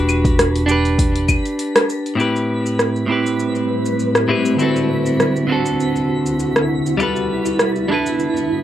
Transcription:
Already playing: fretless electric bass E1, clean electric guitar D4 F#4 G4 B4, synth texture B6
0.09 claves, shaker
0.25 kick, open hi-hat, shaker
0.39 cross-stick, open hi-hat, shaker
0.56 open hi-hat, shaker
0.66 clean electric guitar D4 G4, shaker
0.71 clean electric guitar B4
0.85 open hi-hat, shaker
0.99 kick, open hi-hat, shaker
1.16 open hi-hat
1.28 kick, claves, shaker
1.45 open hi-hat, shaker
1.59 open hi-hat, shaker
1.76 cross-stick, open hi-hat, shaker
1.90 shaker
2.06 open hi-hat, shaker
2.15 clean electric guitar A2 C4 E4, ambient pad G3 B4, synth texture B6
2.19 ambient pad A2 C4, clean electric guitar G4 B4, shaker
2.36 shaker
2.66 shaker
2.79 cross-stick, shaker
2.96 shaker
3.06 clean electric guitar A2 C4 E4
3.11 clean electric guitar G4 B4
3.26 shaker
3.39 shaker
3.55 shaker
3.86 shaker
3.99 shaker
4.15 cross-stick, shaker
4.28 clean electric guitar A2 C4 E4 G4 B4
4.45 shaker
4.56 ambient pad D2 C3 E4 F#4, clean electric guitar D3 C4 E4, shaker
4.61 clean electric guitar F#4 A4
4.76 shaker
5.06 shaker
5.20 cross-stick, shaker
5.36 shaker
5.47 clean electric guitar D3 C4
5.51 clean electric guitar F#4 A4
5.66 shaker
5.80 shaker
5.96 shaker
6.26 shaker
6.39 shaker
6.56 cross-stick, shaker
6.86 shaker
6.97 ambient pad G2 D3 B3, clean electric guitar G3 D4 E4, shaker
7.02 clean electric guitar A4 B4
7.16 shaker
7.46 shaker
7.59 cross-stick, shaker
7.76 shaker
7.88 clean electric guitar G3 D4 E4
7.92 clean electric guitar A4 B4
8.06 shaker
8.20 shaker
8.37 shaker

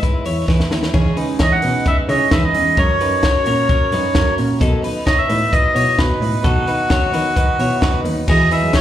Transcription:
0.01 steel-string acoustic guitar G#3 B3 E4 B4, kick, closed hi-hat
0.24 cello E2, steel-string acoustic guitar B3 E4 B4, clean electric guitar C#5, open hi-hat
0.48 steel-string acoustic guitar E3 G#3 B3 E4 B4, kick, snare
0.60 snare
0.70 cello D#2, steel-string acoustic guitar B3 E4 B4, snare
0.83 snare
0.94 steel-string acoustic guitar C#3 E3 G#3 C#4 D#4 G#4, cello C#3, kick, crash
1.16 steel-string acoustic guitar G#3 C#4 D#4 G#4, clean electric guitar B4, open hi-hat
1.39 steel-string acoustic guitar C#3 E3 G#3 C#4 D#4 G#4, clean electric guitar E4 C#5, melodica D#5, kick, snare, closed hi-hat
1.52 melodica F#5
1.62 cello B2, steel-string acoustic guitar G#3 C#4 D#4 G#4, clean electric guitar B4, open hi-hat
1.84 steel-string acoustic guitar G#3 C#4 D#4 G#4, clean electric guitar B4, melodica E5, kick, closed hi-hat
2.07 cello C#3, steel-string acoustic guitar G#3 C#4 D#4 G#4, clean electric guitar E4 C#5, melodica D#5, open hi-hat
2.30 steel-string acoustic guitar C#3 E3 G#3 C#4 D#4 G#4, cello C#3, clean electric guitar B4, melodica E5, kick, snare, closed hi-hat
2.44 melodica D#5
2.54 cello E2, steel-string acoustic guitar G#3 C#4 D#4 G#4, open hi-hat
2.76 cello F#2, steel-string acoustic guitar F#3 C#4 F#4 A#4, melodica C#5, kick, closed hi-hat
2.99 steel-string acoustic guitar C#4 F#4 A#4, clean electric guitar D#4 B4, open hi-hat
3.21 steel-string acoustic guitar F#3 C#4 F#4 A#4, clean electric guitar C#5, kick, snare, closed hi-hat
3.44 cello A#2, steel-string acoustic guitar C#4 F#4 A#4, open hi-hat
3.68 steel-string acoustic guitar F#3 C#4 F#4 A#4, kick, closed hi-hat
3.90 cello F#2, steel-string acoustic guitar C#4 F#4 A#4, clean electric guitar D#4 B4, open hi-hat
4.13 steel-string acoustic guitar F#3 C#4 F#4 A#4, kick, snare, closed hi-hat
4.36 cello A#2, steel-string acoustic guitar C#4 F#4 A#4, open hi-hat
4.58 steel-string acoustic guitar B2 D#3 F#3 B3 D#4 B4, cello B2, clean electric guitar A4, kick, closed hi-hat
4.82 steel-string acoustic guitar F#3 B3 D#4 B4, open hi-hat
5.05 steel-string acoustic guitar B2 D#3 F#3 B3 D#4 B4, clean electric guitar F#4 C#5, melodica D#5, kick, snare, closed hi-hat
5.18 melodica E5
5.28 cello A2, steel-string acoustic guitar F#3 B3 D#4 B4, open hi-hat
5.51 steel-string acoustic guitar F#3 B3 D#4 B4, melodica D#5, kick, closed hi-hat
5.74 cello B2, steel-string acoustic guitar F#3 B3 D#4 B4, clean electric guitar E4 C#5, open hi-hat
5.97 steel-string acoustic guitar B2 D#3 F#3 B3 D#4 B4, cello B2, melodica B4, kick, snare, closed hi-hat
6.20 cello A2, steel-string acoustic guitar F#3 B3 D#4 B4, open hi-hat
6.42 steel-string acoustic guitar B2 D#3 F#3 B3 D#4 B4, cello B2, melodica F#4, clean electric guitar A4, kick, closed hi-hat
6.65 steel-string acoustic guitar F#3 B3 D#4 B4, open hi-hat
6.88 steel-string acoustic guitar B2 D#3 F#3 B3 D#4 B4, clean electric guitar F#4 C#5, kick, snare, closed hi-hat
7.11 cello D#3, steel-string acoustic guitar F#3 B3 D#4 B4, open hi-hat
7.35 steel-string acoustic guitar F#3 B3 D#4 B4, kick, closed hi-hat
7.58 cello B2, steel-string acoustic guitar F#3 B3 D#4 B4, clean electric guitar E4 C#5, open hi-hat
7.82 steel-string acoustic guitar B2 D#3 F#3 B3 D#4 B4, kick, snare, closed hi-hat
8.04 cello D#2, steel-string acoustic guitar F#3 B3 D#4 B4, open hi-hat
8.28 cello E2, steel-string acoustic guitar E3 F#3 B3 E4 G#4, synth keys E4 F#4 G#4, melodica D#5, kick, crash
8.51 steel-string acoustic guitar B3 E4 G#4, clean electric guitar D#4 B4, melodica E5, open hi-hat
8.63 cello F#2
8.73 steel-string acoustic guitar E3 F#3 B3 E4 G#4, synth keys E4 F#4 B4, clean electric guitar C#5, melodica C#5, kick, snare, closed hi-hat

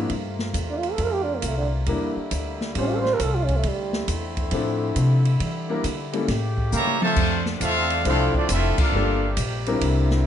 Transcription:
Already playing: trombone section C3 A#3
0.10 upright bass G2, trombone section A3 F4, kick, ride
0.39 snare
0.54 upright bass E2, kick, hi-hat pedal, ride
0.71 trombone D4
0.79 trombone F4
0.83 ride
0.92 trombone A4
0.98 upright bass F2, kick, ride
1.04 trombone A#4
1.13 trombone G4
1.24 trombone D4
1.37 trombone A#3
1.42 upright bass C2, kick, hi-hat pedal, ride
1.48 trombone A3
1.58 trombone D3
1.86 upright bass E2, trombone section D3 G3 E4, grand piano G3 A#3 D4 E4 A#4, kick, ride
2.16 muted upright bass stroke
2.31 upright bass D2, kick, hi-hat pedal, ride
2.61 snare
2.75 upright bass A1, grand piano G3 C4 C#4 F4 C5, trombone section A3 C#4 F4, kick, ride
2.80 trombone C#4
2.88 trombone F4
2.95 trombone A4
3.00 trombone C5
3.05 snare
3.14 trombone A#4
3.19 upright bass C2, kick, hi-hat pedal, ride
3.25 trombone A4
3.36 trombone F4
3.44 trombone C#4
3.48 kick, ride
3.56 trombone A3
3.63 upright bass D2, trombone section D3 A3 C4 E4, kick, ride
3.68 trombone G3
3.93 snare
4.08 upright bass E2, kick, hi-hat pedal, ride
4.37 kick, ride
4.51 upright bass A2, grand piano F3 C4 D4 E4 A4, kick, ride
4.96 upright bass C3, kick, hi-hat pedal, ride
5.25 ride
5.39 upright bass E3, trombone section G3, kick, ride
5.69 grand piano G3 A#3 D4 E4 A#4
5.84 upright bass D3, kick, hi-hat pedal, ride
6.13 grand piano G3 A#3 C#4 E4 A4, ride
6.28 upright bass A2, trombone section C#3 A3 G4, kick, snare, ride
6.58 kick
6.72 upright bass C#3, trombone section E3 G3 A#3, trumpet section G4 C#5 E5 A#5, hi-hat pedal, high tom
6.87 high tom
7.01 trombone section C3 F3 A3, trumpet section F4 C5 E5 A5, mid tom
7.16 upright bass F2, trombone section C3 D3 C4 D4, kick, crash
7.46 snare
7.60 upright bass E2, trombone section A3 C4 F4, trumpet section C4 A4 E5 F5, kick, hi-hat pedal, ride
7.90 ride
8.05 upright bass C2, grand piano F3 C4 D4 E4 A4, trombone section A3 C4 F4, trumpet section C4 E4 F5, kick, ride
8.09 trumpet section A4
8.34 trombone section F3 A3 D4, trumpet section C4 F4 A4 D5, muted upright bass stroke, kick
8.49 upright bass F1, trombone section A3 C4 E4, trumpet section C4 F4 A4 E5, hi-hat pedal, ride
8.78 trombone section A#3 D4 F4, trumpet section D4 A4 A#4 F5, muted upright bass stroke, kick, crash
8.92 upright bass G1, trombone section G3 A#3 G4, grand piano G3 A#3 D4 F4 A4
9.37 upright bass A#1, kick, hi-hat pedal, ride
9.66 grand piano G3 C4 D4 E4 A#4, ride
9.81 upright bass C2, trombone section D3 C4 E4, kick, ride
10.10 snare

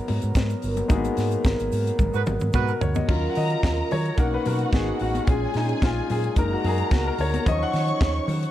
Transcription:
Already playing: french horn section F#3 B3 A#4, grand piano G#3 B3 D#4 F#4 A#4
0.08 fingered electric bass G#2, open hi-hat, muted conga, low conga
0.22 fingered electric bass G#2, closed hi-hat, shaker
0.35 fingered electric bass G#2, kick, snare, closed hi-hat, high conga, shaker
0.50 closed hi-hat, shaker
0.62 fingered electric bass G1, open hi-hat, shaker
0.77 closed hi-hat, high conga, shaker
0.88 fingered electric bass G#1, grand piano G#3 A#3 D#4 F#4 G#4, kick, closed hi-hat, muted conga, shaker
0.95 grand piano B3
1.05 closed hi-hat, shaker
1.17 fingered electric bass G#2, snare, open hi-hat, shaker
1.31 closed hi-hat, shaker
1.44 fingered electric bass G#1, kick, snare, closed hi-hat, high conga, shaker
1.59 fingered electric bass G#1, closed hi-hat, shaker
1.72 fingered electric bass G#2, open hi-hat, shaker
1.87 closed hi-hat, shaker
1.99 fingered electric bass G#1, kick, high tom, low conga, shaker
2.14 fingered electric bass G#2, horn section B3 D#4 F#4 B4, shaker
2.26 fingered electric bass G#1, mid tom, muted conga, low conga, shaker
2.40 fingered electric bass G#2, mid tom, shaker
2.53 fingered electric bass G#2, horn section B3 D#4 F#4 B4, grand piano F#4, kick, mid tom, high conga, shaker
2.68 grand piano A#4, shaker
2.81 fingered electric bass D2, grand piano C#5, floor tom, shaker
2.95 grand piano D#5, floor tom, high conga, shaker
3.08 fingered electric bass D#2, french horn section C#3 F#3 F4, grand piano F#3 C#4 F4, string section A#4 A#5, kick, crash, muted conga
3.30 grand piano F#5
3.35 fingered electric bass D#3, grand piano D#5, open hi-hat
3.50 closed hi-hat
3.63 fingered electric bass D#2, kick, snare, closed hi-hat, high conga
3.91 fingered electric bass D#3, grand piano C#5, open hi-hat, low conga
4.05 closed hi-hat
4.17 fingered electric bass B1, french horn section B2 A#3 D#4, grand piano A#3 C#4 D#4 A#4, string section F#4 F#5, kick, closed hi-hat, muted conga
4.34 grand piano B4
4.45 fingered electric bass B2, grand piano A#4, open hi-hat, muted conga, low conga
4.59 closed hi-hat
4.72 fingered electric bass G#1, grand piano G#4, kick, snare, closed hi-hat, high conga
4.99 fingered electric bass A1, grand piano F#4, open hi-hat
5.14 closed hi-hat, high conga
5.27 fingered electric bass A#1, french horn section A#2 G#3 C#4, grand piano G#3 C#4 F4 G#4, string section G#4 G#5, kick, closed hi-hat, muted conga
5.54 fingered electric bass A#2, grand piano D#4, snare, open hi-hat
5.69 closed hi-hat
5.82 fingered electric bass A#1, grand piano F4, kick, snare, closed hi-hat, high conga
6.10 fingered electric bass A#2, grand piano G#4, open hi-hat, low conga
6.24 closed hi-hat
6.36 fingered electric bass F#1, grand piano G#3 A#3 D#4 A#4, french horn section D#4, string section A#4 A#5, kick, closed hi-hat, muted conga
6.53 grand piano F#4
6.64 fingered electric bass F#2, grand piano G#4, open hi-hat, muted conga, low conga
6.78 closed hi-hat
6.91 fingered electric bass C#2, grand piano F#4, kick, snare, closed hi-hat, high conga
7.07 grand piano A#4
7.18 fingered electric bass D2, grand piano C#5, open hi-hat
7.34 closed hi-hat, high conga
7.45 fingered electric bass D#2, french horn section C#3 D#3 D#4, grand piano F3 F#3 C#4 D#5, string section C#5 C#6, kick, closed hi-hat, muted conga
7.63 grand piano F#5
7.73 fingered electric bass D#3, snare, open hi-hat
7.88 closed hi-hat
8.01 fingered electric bass D#2, kick, snare, closed hi-hat, high conga
8.28 fingered electric bass D#3, open hi-hat, low conga
8.43 closed hi-hat

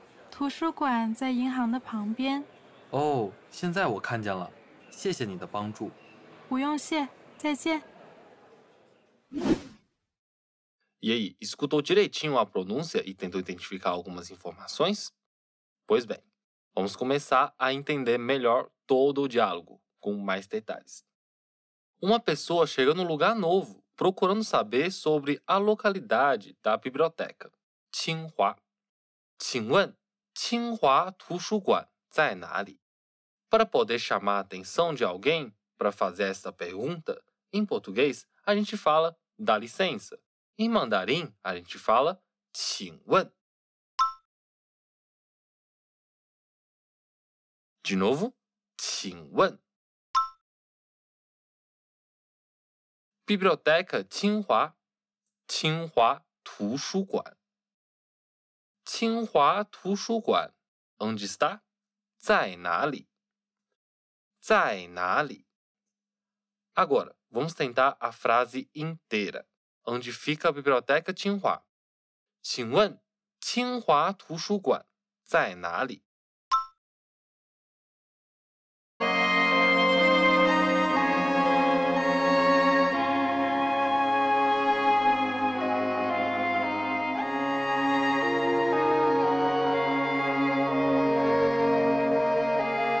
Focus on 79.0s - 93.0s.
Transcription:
Already playing: viola A#3
79.02 cello F#2, violin D#5 C6
79.52 violin C5
79.99 viola D#4
80.48 violin A#5
80.96 cello F2, viola C#4, violin C#5 G#5
81.46 violin C5
81.95 viola C#4, violin C#5 A#5
82.97 cello G#2, viola C#4, violin F4 G#5
84.01 violin G#4
85.07 viola C4
85.58 violin F#4 D#5
86.10 violin F4 F5
86.64 violin D#4
87.20 cello C#3, viola C#4, violin G#4 A#5
88.21 viola F4, violin A#4
88.72 viola D#4, violin G#5
89.22 viola C#4, violin F#5
89.73 violin F5
90.19 violin G#4
90.68 violin A#4 D#5
91.16 viola A#3, violin C#5
91.64 violin D#5
92.12 violin A#4
92.59 violin G#4 F5

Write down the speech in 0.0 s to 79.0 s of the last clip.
图书馆在银行的旁边。哦，现在我看见了，谢谢你的帮助。不用谢，再见。E aí, escutou direitinho a pronúncia e tentou identificar algumas informações? Pois bem, vamos começar a entender melhor todo o diálogo, com mais detalhes. Uma pessoa chega num lugar novo, procurando saber sobre a localidade da biblioteca. Tsinghua. 请问清华图书馆在哪里? Para poder chamar a atenção de alguém para fazer essa pergunta, em português a gente fala dá licença. Em mandarim, a gente fala 请问. De novo, 请问. Biblioteca 清华，清华图书馆。清华图书馆 onde está? 在哪里？在哪里？Agora, vamos tentar a frase inteira onde fica a Biblioteca Tsinghua. 请问清华图书馆在哪里？